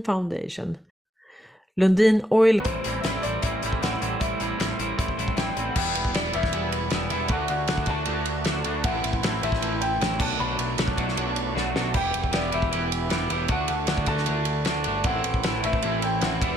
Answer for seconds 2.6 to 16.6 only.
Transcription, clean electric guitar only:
X:1
M:4/4
L:1/8
Q:1/4=155
K:Em
V:1 name="Clean electric guitar"
[A,,E,G,CE] [A,,E,G,CE] [A,,E,G,CE] [A,,E,G,CE] [A,,E,G,CE] [A,,E,G,CE] [A,,E,G,CE] [A,,E,G,CE] | [A,,E,G,CE] [A,,E,G,CE] [A,,E,G,CE] [A,,E,G,CE] [A,,E,G,CE] [A,,E,G,CE] [A,,E,G,CE] [A,,E,G,CE] | [E,G,B,E]2 [E,G,B,E] [E,G,B,E] [E,G,B,E]2 [E,G,B,E] [E,G,B,E] | [D,A,DF]2 [D,A,DF] [D,A,DF] [D,A,DF]2 [D,A,DF] [D,A,DF] |
[A,,E,A,CE]2 [A,,E,A,CE] [A,,E,A,CE] [A,,E,A,CE]2 [A,,E,A,CE] [B,,F,A,DF] | [B,,F,A,DF]2 [B,,F,A,DF] [B,,F,A,DF] [B,,F,A,DF]2 [B,,F,A,DF] [B,,F,A,DF] | [E,B,EG]2 [E,B,EG] [E,B,EG] [E,B,EG]2 [E,B,EG] [E,B,EG] | [D,A,DF]2 [D,A,DF] [D,A,DF] [D,A,DF]2 [D,A,DF] [D,A,DF] |
[A,,E,A,CE]2 [A,,E,A,CE] [A,,E,A,CE] [A,,E,A,CE]2 [A,,E,A,CE] [E,G,B,E] |]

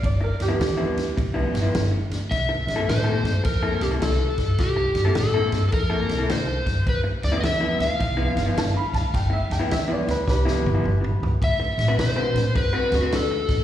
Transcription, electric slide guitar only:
X:1
M:4/4
L:1/16
Q:"Swing" 1/4=105
K:Gmix
V:1 name="Electric slide guitar"
d2 z12 z2 | e4 c4 _B2 G2 A4 | G4 A3- A/2 A/2 _B4 c4 | B2 d3/2 _e/2 =e2 f8- f2- |
f2 z12 z2 | e4 c4 B2 ^F2 A4 |]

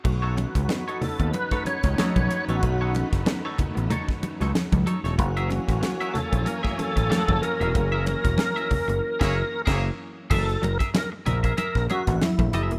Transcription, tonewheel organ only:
X:1
M:4/4
L:1/16
Q:"Swing 16ths" 1/4=94
K:F#mix
V:1 name="Tonewheel organ"
F6 =A2 B2 c4- c F- | F3 z12 z | F6 =A2 ^A2 =A4 ^A2- | A12 z4 |
=A2 ^A2 A2 A4 F2 E4 |]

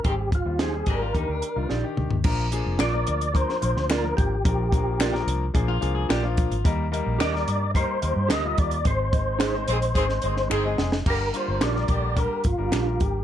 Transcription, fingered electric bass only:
X:1
M:4/4
L:1/16
Q:1/4=109
K:Bbmix
V:1 name="Fingered electric bass" clef=bass
A,,,3 E,,3 A,,,2 E,, D,, z C,, B,,, z D,, E,, | B,,,3 F,,, B,,,2 D,,3 z B,,, D,,3 A,,,2 | B,,,6 C,,2 B,,,2 C,,2 B,,,3 A,,, | E,,3 B,,, E,,2 G,,3 z E,, G,, D,,2 E,,2 |
A,,,6 B,,,2 A,,,2 G,,,2 G,,,2 F,,,2 | G,,,2 z G,,, B,,,2 B,,,3 z A,,, G,,, B,,,2 A,,,2 |]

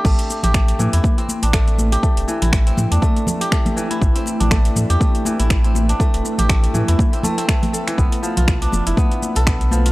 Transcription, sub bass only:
X:1
M:4/4
L:1/16
Q:"Swing 16ths" 1/4=121
K:Am
V:1 name="Sub bass" clef=bass
A,,, z2 A,,,2 z A,, E,, z3 A,,,4 z | z E,,, z A,,,2 z A,, E,, z8 | A,,, z2 A,,,2 z A,, E,, z3 A,,,4 z | z E,,, z A,,,2 z A,, E,, z8 |
B,,, z2 B,,,2 z F,,, F,,, z3 B,,,4 z |]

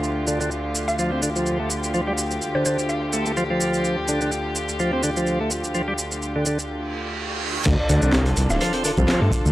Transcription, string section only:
X:1
M:4/4
L:1/8
Q:"Swing 16ths" 1/4=126
K:Dm
V:1 name="String section"
[D,,D,FG]8- | [D,,D,FG]8- | [D,,D,FG]8- | [D,,D,FG]8 |
[D,DFA]8 |]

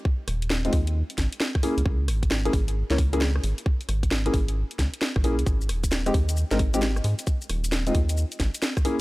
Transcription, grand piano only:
X:1
M:4/4
L:1/16
Q:"Swing 16ths" 1/4=133
K:Ab
V:1 name="Grand piano"
z4 z [A,CEF] z8 [B,D_FA] z | z4 z [B,D_FA] z3 [B,DFd] z [B,DFA] z4 | z4 z [B,D_FA] z8 [B,DFA] z | z4 z [A,CEG] z3 [A,CEB] z [A,CEG] z4 |
z4 z [A,CEF] z8 [B,D_FA] z |]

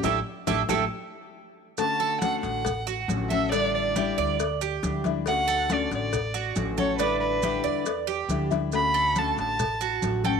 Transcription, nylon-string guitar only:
X:1
M:4/4
L:1/8
Q:1/4=138
K:D
V:1 name="Nylon-string guitar"
[A,DE] z [A,DE] [A,DE] z4 | [D,A,CF]2 [D,A,CF]2 z2 [D,A,CF] [A,CF] | [D,G,DE]2 [D,G,DE]2 z2 [D,G,DE] [G,DE] | [D,A,CF]2 [D,A,CF]2 z2 [D,A,CF] [A,CF] |
[D,G,DE]2 [D,G,DE]2 z2 [D,G,DE] [G,DE] | [D,A,CF]2 [D,A,CF]2 z2 [D,A,CF] [A,CF] |]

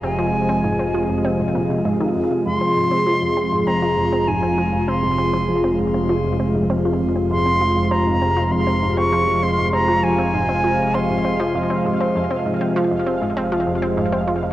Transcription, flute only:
X:1
M:4/4
L:1/16
Q:1/4=99
K:Fm
V:1 name="Flute"
a8 z8 | c'8 b4 a4 | c'6 z8 z2 | c'4 b4 c'3 d'3 c'2 |
b2 a6 c'6 z2 | z16 |]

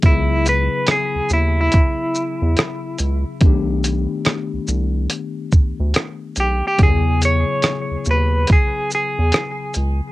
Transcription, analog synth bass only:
X:1
M:4/4
L:1/16
Q:"Swing 16ths" 1/4=71
K:E
V:1 name="Analog synth bass" clef=bass
C,,3 z2 D,, D,,2 z3 E,, z2 C,, z | B,,,3 z2 =C,, C,,2 z3 =D,, z2 B,,, z | E,,3 z2 D,, D,,2 z3 E,, z2 C,, z |]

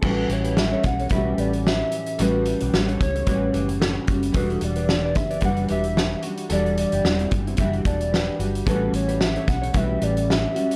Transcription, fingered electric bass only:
X:1
M:4/4
L:1/16
Q:"Swing 16ths" 1/4=111
K:Ador
V:1 name="Fingered electric bass" clef=bass
A,,,2 A,,,4 B,,,2 B,,,2 A,,,4 z2 | A,,,3 B,,, A,,,2 ^C,,2 A,,,2 F,,,4 F,,,2 | E,,,2 E,,,4 F,,,2 F,,,2 E,,,4 z2 | E,,,3 F,,, E,,,2 G,,,2 F,,,2 E,,,4 G,,,2 |
A,,,2 A,,,4 B,,,2 B,,,2 A,,,4 z2 |]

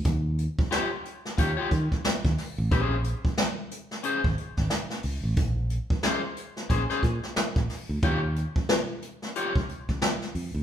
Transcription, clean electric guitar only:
X:1
M:4/4
L:1/16
Q:"Swing 16ths" 1/4=90
K:Bbdor
V:1 name="Clean electric guitar"
z4 [FGd] z3 [FGd] [FGd] z6 | [DAc] z6 z [DAc] z6 z | z4 [DAc] z3 [DAc] [DAc] z6 | [FGd] z6 z [FGd] z6 z |]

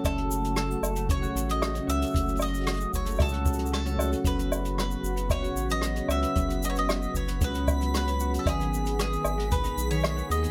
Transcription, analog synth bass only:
X:1
M:4/4
L:1/8
Q:1/4=114
K:F#dor
V:1 name="Analog synth bass" clef=bass
F,,,3 F,,,2 A,,,2 C,, | F,,,3 F,,, C,,3 C,, | F,,,3 F,,,2 A,,,2 C,, | F,,,3 F,,, C,,4 |
G,,,3 G,,,2 B,,,2 D,, |]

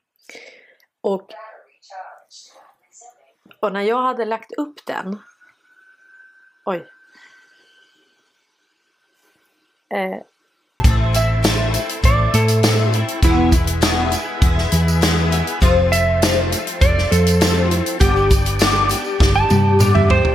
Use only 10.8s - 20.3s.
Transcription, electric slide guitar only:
X:1
M:4/4
L:1/16
Q:1/4=100
K:Am
V:1 name="Electric slide guitar"
z2 e6 d2 A4 E2 | E2 z12 z2 | z2 e6 d2 A4 E2 | G2 z6 z a4 e c2 |]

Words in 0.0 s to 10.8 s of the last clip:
Och, och när jag hade lagt upp den Oj. Eh,